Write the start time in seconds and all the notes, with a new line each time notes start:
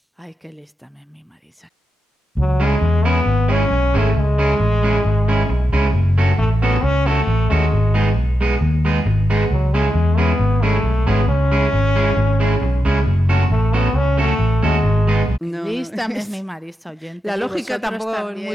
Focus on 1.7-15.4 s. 2.37 C#2 F#3
2.60 G#3 C#4 E4 G#4
2.81 E2
3.05 G#3 B3 C#4 E4 G#4
3.26 G#1
3.48 G#3 C#4 E4 G#4
3.70 B1
3.94 G#1 G#3 A3 C#4 E4 G#4
4.15 C#2 G#3
4.38 G#3 C#4 E4 G#4
4.60 A1
4.83 G#3 C#4 E4 G#4
5.05 G#1
5.28 G#3 C#4 E4 G#4
5.49 B1, muted clean electric guitar stroke
5.72 C#2 G#3 C#4 E4 G#4
5.93 F#1
6.17 A3 C#4 F#4 A4
6.38 A1 A3
6.62 A3 B3 C#4 F#4 A4
6.83 C#2 C#4
7.06 A3 C#4 F#4 A4
7.27 A1
7.50 D#2 G#3 A3 C#4 F#4 A4
7.72 G#1
7.94 G#3 B3 D#4 G#4
8.17 B1
8.41 G#3 B3 D#4 G#4
8.61 D#2
8.85 G#3 B3 D#4 G#4
9.05 G#1, muted clean electric guitar stroke
9.30 G#3 B3 D#4 G#4
9.51 C#2 F#3
9.74 G#3 C#4 E4 G#4
9.94 E2
10.18 G#3 B3 C#4 E4 G#4
10.39 G#1
10.63 G#3 A3 C#4 E4 G#4
10.83 B1
11.07 G#1 G#3 B3 C#4 E4 G#4
11.28 C#2 C#4
11.52 G#3 C#4 E4 G#4
11.73 G#1
11.96 G#3 C#4 E4 G#4
12.17 G#1
12.40 G#3 C#4 E4 G#4
12.61 B1, muted clean electric guitar stroke
12.85 C#2 G#3 C#4 E4 G#4
13.06 F#1
13.29 A3 C#4 F#4 A4
13.50 A1 A3
13.73 A3 B3 C#4 F#4 A4
13.93 C#2 C#4
14.17 A3 C#4 F#4 A4
14.38 A1
14.63 D#2 G#3 A3 C#4 F#4 A4
14.83 G#1
15.07 G#3 B3 D#4 G#4
15.28 B1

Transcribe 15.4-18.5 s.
Qué No, lista me es es- mi Marisa oyente. La lógica tampoco también.